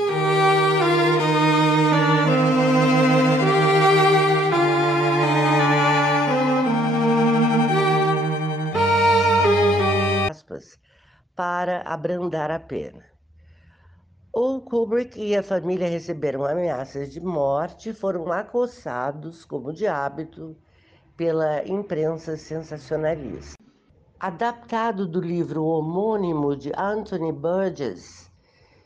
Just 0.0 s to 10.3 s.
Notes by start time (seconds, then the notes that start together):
Already playing: G#5
0.08 D#3 G4 A#4 G5
0.81 F4 F5
1.18 D#4 D#5
1.92 D4 D5
2.28 C4 C5 F5
3.43 G4 G5
4.51 D3 F4 F5 G#5
5.23 D#4 D#5
5.59 D4 D5
6.30 C4 C5
6.65 D#3 A#3 A#4 G5
7.70 G4 G5
8.75 G2 A#4 D#5 A#5
9.45 G#4 G#5
9.79 G4 D#5 G5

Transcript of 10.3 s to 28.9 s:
aspas, para abrandar a pena. O Kubrick e a família receberam ameaças de morte e foram acossados, como de hábito, pela imprensa sensacionalista. Adaptado do livro homônimo de Anthony Burgess,